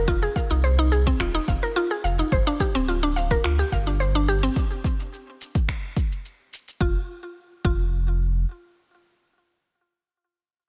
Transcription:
0.00 0.28 F1 loud
0.08 0.21 F4 loud
0.08 kick loud
0.08 shaker soft
0.22 0.35 G#4 loud
0.36 0.49 F5 medium
0.36 kick medium
0.36 shaker medium
0.50 1.12 C2 medium
0.50 0.63 D#4 medium
0.50 shaker soft
0.64 0.78 C5 loud
0.64 shaker soft
0.79 0.91 D#4 loud
0.92 1.05 G#4 loud
0.92 shaker medium
1.07 1.19 C4 loud
1.07 kick loud
1.07 shaker soft
1.20 1.38 D#1 loud
1.20 1.33 F4 medium
1.20 finger snap medium
1.20 kick medium
1.20 shaker soft
1.35 1.42 D#4 loud
1.48 1.57 F1 medium
1.48 1.61 F5 medium
1.48 kick loud
1.48 shaker medium
1.63 1.75 A#4 loud
1.63 shaker soft
1.76 1.89 F4 loud
1.76 shaker soft
1.91 2.03 G#4 loud
2.04 2.22 F1 medium
2.04 2.17 F5 medium
2.04 shaker medium
2.19 2.31 D#4 medium
2.19 shaker soft
2.32 2.41 G1 loud
2.32 2.46 C5 loud
2.32 kick loud
2.32 shaker soft
2.47 2.59 D4 loud
2.60 2.73 G4 loud
2.60 kick medium
2.60 shaker medium
2.75 3.36 D1 medium
2.75 2.87 C4 loud
2.75 shaker soft
2.88 3.01 F4 medium
2.88 shaker soft
3.03 3.10 D4 loud
3.16 3.29 F5 medium
3.16 shaker medium
3.31 3.43 A#4 loud
3.31 kick medium
3.31 shaker soft
3.44 3.62 D2 medium
3.44 3.57 F4 loud
3.44 finger snap medium
3.44 shaker soft
3.59 3.72 G4 loud
3.72 4.48 G1 loud
3.72 3.85 F5 medium
3.72 kick medium
3.72 shaker medium
3.87 4.00 D4 medium
3.87 shaker soft
4.00 4.14 C5 loud
4.00 shaker soft
4.15 4.28 D4 medium
4.28 4.42 G4 loud
4.28 shaker medium
4.43 4.55 C4 loud
4.43 shaker soft
4.56 kick loud
4.56 shaker soft
4.84 kick loud
4.84 shaker medium
5.00 shaker soft
5.13 shaker soft
5.41 shaker medium
5.55 kick loud
5.55 shaker soft
5.68 finger snap medium
5.68 kick medium
5.68 shaker soft
5.97 kick loud
5.97 shaker medium
6.12 shaker soft
6.25 shaker soft
6.53 shaker medium
6.68 shaker soft
6.81 6.97 F1 loud
6.81 6.97 F4 loud
6.81 kick loud
7.65 8.45 F1 loud
7.65 7.81 F4 medium
7.65 kick loud

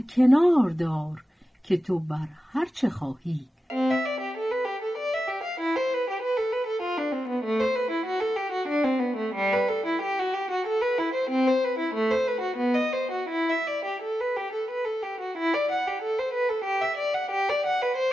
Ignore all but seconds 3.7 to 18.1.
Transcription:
3.73 3.88 C4 medium
3.91 4.05 E5 medium
4.06 4.20 D5 medium
4.20 4.35 G4 medium
4.37 4.51 A4 medium
4.51 4.66 B4 medium
4.65 4.80 G4 medium
4.82 4.97 A4 soft
4.98 5.12 D5 medium
5.14 5.29 E5 medium
5.28 5.44 G4 medium
5.43 5.60 F5 medium
5.60 5.76 E4 medium
5.76 5.92 C5 medium
5.93 6.08 B4 medium
6.10 6.23 G4 soft
6.22 6.37 B4 medium
6.37 6.53 A4 medium
6.52 6.68 B4 medium
6.67 6.82 A4 medium
6.82 6.98 F4 medium
6.98 7.14 D4 medium
7.12 7.28 C4 medium
7.28 7.44 B3 medium
7.44 7.59 A3 medium
7.60 7.75 C5 medium
7.75 7.91 B4 medium
7.91 8.06 E4 medium
8.06 8.21 F#4 medium
8.20 8.36 A4 medium
8.36 8.52 G4 medium
8.52 8.68 F#4 medium
8.68 8.84 D4 medium
8.84 9.01 C4 medium
8.99 9.17 B3 medium
9.16 9.35 A3 medium
9.35 9.52 G3 medium
9.53 9.69 B4 medium
9.69 9.85 A4 medium
9.86 10.02 E4 medium
10.02 10.18 G4 medium
10.19 10.35 F#4 medium
10.34 10.50 G4 medium
10.51 10.66 F#4 medium
10.67 10.82 A4 medium
10.81 10.98 B4 medium
10.98 11.14 E4 medium
11.14 11.29 C5 medium
11.30 11.45 C4 medium
11.47 11.62 C5 medium
11.64 11.78 B4 medium
11.79 11.93 E4 medium
11.94 12.08 A3 medium
12.11 12.25 C5 medium
12.27 12.42 B4 medium
12.41 12.56 F#4 medium
12.57 12.73 B3 medium
12.75 12.92 D#5 medium
12.93 13.10 C5 medium
13.11 13.30 F#4 medium
13.29 13.48 E4 medium
13.49 13.67 E5 medium
13.67 13.85 D5 medium
13.85 14.02 G4 soft
14.02 14.19 A4 medium
14.20 14.37 B4 medium
14.37 14.53 G4 medium
14.52 14.69 A4 soft
14.70 14.87 B4 medium
14.85 15.03 A4 medium
15.03 15.20 G4 medium
15.20 15.37 F#4 medium
15.37 15.53 E4 medium
15.54 15.70 D5 medium
15.71 15.86 F#5 medium
15.88 16.03 G4 medium
16.02 16.18 A4 medium
16.19 16.34 C5 medium
16.33 16.49 B4 medium
16.49 16.65 A4 medium
16.64 16.80 G4 medium
16.81 16.98 E5 medium
16.97 17.14 D5 medium
17.14 17.31 F#5 medium
17.31 17.48 G4 medium
17.49 17.65 D5 medium
17.66 17.81 F#5 medium
17.82 17.97 B4 medium
17.96 18.12 C5 medium

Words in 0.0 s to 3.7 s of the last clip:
کنار دار که تو بر هر چه خواهی